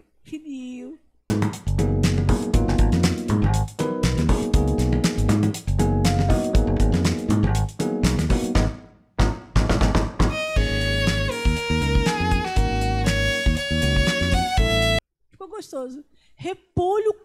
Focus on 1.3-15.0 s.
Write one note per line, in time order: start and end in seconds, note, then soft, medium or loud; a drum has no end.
1.30 1.46 G#2 medium
1.42 closed hi-hat soft
1.42 high conga medium
1.42 low conga medium
1.53 closed hi-hat medium
1.67 2.32 F#1 medium
1.67 closed hi-hat soft
1.78 2.20 F#3 medium
1.78 2.20 A#3 medium
1.78 2.20 B3 medium
1.78 2.21 D#4 medium
1.78 2.21 G#4 medium
1.78 closed hi-hat medium
1.78 high conga medium
2.03 snare medium
2.03 closed hi-hat medium
2.18 high conga medium
2.28 2.49 F#3 medium
2.28 2.49 A#3 medium
2.28 2.50 B3 medium
2.28 2.50 D#4 medium
2.28 2.50 G#4 medium
2.28 kick medium
2.28 open hi-hat medium
2.28 low conga medium
2.42 closed hi-hat soft
2.53 2.64 G#1 medium
2.53 3.36 F#3 medium
2.53 3.36 A#3 medium
2.53 3.36 B3 medium
2.53 3.36 D#4 medium
2.53 3.36 F4 medium
2.53 kick loud
2.53 closed hi-hat medium
2.68 2.76 F#1 medium
2.68 snare soft
2.78 2.89 G#1 medium
2.78 kick medium
2.78 closed hi-hat medium
2.92 3.11 F2 medium
2.92 snare soft
2.92 closed hi-hat soft
2.92 high conga medium
3.03 snare loud
3.03 closed hi-hat medium
3.18 closed hi-hat soft
3.28 3.43 G#2 medium
3.28 closed hi-hat soft
3.28 low conga medium
3.42 3.61 G#1 medium
3.42 high conga medium
3.54 closed hi-hat medium
3.68 closed hi-hat soft
3.79 4.21 F#3 medium
3.79 4.21 B3 medium
3.79 4.21 D#4 medium
3.79 4.21 A#4 medium
3.79 4.21 B4 medium
3.79 closed hi-hat medium
3.79 high conga medium
4.03 4.14 B1 medium
4.03 snare loud
4.03 closed hi-hat medium
4.17 4.26 D#2 medium
4.17 snare soft
4.17 closed hi-hat soft
4.17 high conga medium
4.29 4.50 F#3 medium
4.29 4.50 A#3 medium
4.29 4.50 B3 medium
4.29 4.50 D#4 medium
4.29 4.51 G#4 medium
4.29 kick medium
4.29 open hi-hat medium
4.29 low conga medium
4.42 muted fingered electric bass stroke soft
4.42 closed hi-hat soft
4.54 4.73 C#2 medium
4.54 5.36 F#3 medium
4.54 5.36 A#3 medium
4.54 5.36 B3 medium
4.54 5.37 D#4 medium
4.54 5.37 G#4 loud
4.54 kick loud
4.54 closed hi-hat medium
4.68 closed hi-hat soft
4.78 4.97 B1 medium
4.78 snare soft
4.78 closed hi-hat medium
4.92 high conga medium
5.04 muted fingered electric bass stroke soft
5.04 snare loud
5.04 closed hi-hat medium
5.18 5.26 G#1 medium
5.18 closed hi-hat soft
5.28 5.48 G#2 medium
5.28 snare soft
5.28 closed hi-hat medium
5.28 low conga medium
5.43 closed hi-hat soft
5.43 high conga medium
5.54 closed hi-hat medium
5.67 6.33 F#1 medium
5.67 closed hi-hat soft
5.79 6.21 F#3 medium
5.79 6.21 A#3 medium
5.79 6.21 B3 medium
5.79 6.21 D#4 medium
5.79 6.22 G#4 medium
5.79 6.03 G#5 medium
5.79 closed hi-hat medium
5.79 high conga medium
6.05 6.28 F5 medium
6.05 snare medium
6.05 closed hi-hat medium
6.19 snare soft
6.19 high conga medium
6.28 6.50 F#3 medium
6.28 6.50 A#3 medium
6.28 6.50 B3 medium
6.28 6.50 D#4 medium
6.28 6.50 F#4 medium
6.28 6.53 D#5 medium
6.28 kick medium
6.28 open hi-hat medium
6.28 low conga medium
6.44 closed hi-hat soft
6.53 6.65 G#1 medium
6.53 7.36 F#3 medium
6.53 7.37 A#3 medium
6.53 7.37 B3 medium
6.53 7.37 D#4 medium
6.53 7.37 G#4 medium
6.53 kick loud
6.53 closed hi-hat medium
6.67 6.76 F#1 medium
6.80 6.90 G#1 medium
6.80 kick medium
6.80 closed hi-hat medium
6.92 7.12 F2 medium
6.92 snare soft
6.92 closed hi-hat soft
6.92 high conga medium
7.05 snare loud
7.05 closed hi-hat medium
7.19 closed hi-hat soft
7.29 7.44 G#2 medium
7.29 closed hi-hat medium
7.29 low conga medium
7.43 7.62 G#1 medium
7.43 high conga medium
7.55 closed hi-hat medium
7.69 closed hi-hat soft
7.79 8.21 F#3 medium
7.79 8.22 A#3 medium
7.79 8.22 B3 medium
7.79 8.22 D#4 medium
7.79 8.22 G#4 medium
7.79 closed hi-hat medium
7.79 high conga medium
8.03 8.14 B1 loud
8.03 snare loud
8.03 closed hi-hat medium
8.17 8.26 D#2 medium
8.17 snare soft
8.17 closed hi-hat soft
8.17 high conga medium
8.29 8.51 F#3 medium
8.29 8.51 A#3 medium
8.29 8.51 B3 medium
8.29 8.51 D#4 medium
8.29 8.51 F#4 medium
8.29 kick medium
8.29 open hi-hat medium
8.29 low conga medium
8.43 muted fingered electric bass stroke soft
8.43 closed hi-hat soft
8.55 8.66 G#1 loud
8.55 8.64 G#3 loud
8.55 8.64 B3 loud
8.55 8.64 D#4 medium
8.55 kick medium
8.55 snare medium
8.55 low conga medium
9.19 9.28 G#1 medium
9.19 9.26 G#3 medium
9.19 9.26 B3 loud
9.19 9.26 D#4 loud
9.19 kick medium
9.19 snare medium
9.19 low conga medium
9.55 9.66 G#1 loud
9.55 9.65 G#3 medium
9.55 9.65 B3 medium
9.55 9.65 D#4 medium
9.55 kick medium
9.55 snare medium
9.55 low conga medium
9.69 9.78 G#1 medium
9.69 9.77 G#3 medium
9.69 9.77 B3 medium
9.69 9.77 D#4 medium
9.69 kick medium
9.69 snare medium
9.69 low conga loud
9.81 9.91 G#1 loud
9.81 9.90 G#3 medium
9.81 9.90 B3 medium
9.81 9.90 D#4 medium
9.81 kick medium
9.81 snare medium
9.81 low conga medium
9.95 10.03 G#1 medium
9.95 10.02 G#3 medium
9.95 10.02 B3 medium
9.95 10.02 D#4 medium
9.95 kick medium
9.95 snare medium
9.95 low conga loud
10.19 10.28 G#1 medium
10.19 10.27 G#3 loud
10.19 10.27 B3 loud
10.19 10.27 D#4 medium
10.19 kick medium
10.19 snare medium
10.19 low conga medium
10.31 10.58 D#5 medium
10.56 10.67 G#1 medium
10.56 11.38 F#3 medium
10.56 11.38 A#3 medium
10.56 11.38 C#4 medium
10.56 11.39 D#4 medium
10.56 11.39 G#4 medium
10.56 11.32 C#5 medium
10.56 kick medium
10.56 crash medium
10.70 11.26 G#1 medium
10.81 closed hi-hat medium
11.07 snare loud
11.07 closed hi-hat medium
11.31 12.08 A#4 medium
11.31 open hi-hat medium
11.45 11.54 D#2 medium
11.45 kick medium
11.56 muted fingered electric bass stroke soft
11.56 closed hi-hat medium
11.70 11.78 D#2 medium
11.81 12.00 C#2 medium
11.81 12.44 F#3 medium
11.81 12.44 A#3 soft
11.81 12.44 C#4 medium
11.81 12.44 D#4 medium
11.81 12.44 A#4 medium
11.81 closed hi-hat soft
11.95 kick medium
12.06 12.46 G#4 medium
12.06 snare medium
12.06 closed hi-hat medium
12.20 12.39 F2 medium
12.31 kick medium
12.31 closed hi-hat soft
12.45 13.05 F#4 medium
12.45 snare soft
12.56 12.67 G#1 medium
12.56 13.39 F#3 medium
12.56 13.39 A#3 medium
12.56 13.39 C#4 medium
12.56 13.39 D#4 medium
12.56 13.39 A#4 medium
12.56 kick medium
12.56 closed hi-hat medium
12.71 13.27 G#1 medium
12.81 closed hi-hat medium
13.06 13.53 C#5 medium
13.06 snare medium
13.06 closed hi-hat medium
13.32 open hi-hat medium
13.46 13.55 D#2 medium
13.46 kick medium
13.57 14.35 C#5 medium
13.57 muted fingered electric bass stroke soft
13.57 closed hi-hat medium
13.71 13.79 D#2 medium
13.82 14.02 C#2 medium
13.82 14.45 F#3 medium
13.82 14.45 A#3 medium
13.82 14.45 C#4 soft
13.82 14.45 D#4 soft
13.82 14.45 F#4 medium
13.82 closed hi-hat medium
13.96 kick medium
14.07 snare medium
14.07 closed hi-hat medium
14.21 14.40 F2 medium
14.21 snare soft
14.32 14.59 F#5 medium
14.32 kick medium
14.32 open hi-hat medium
14.57 14.68 A1 medium
14.57 14.99 G3 medium
14.57 14.99 B3 medium
14.57 14.99 D4 medium
14.57 14.99 E4 medium
14.57 14.99 A4 medium
14.57 14.99 E5 medium
14.57 kick medium
14.57 closed hi-hat medium
14.70 14.99 A1 medium
14.82 closed hi-hat medium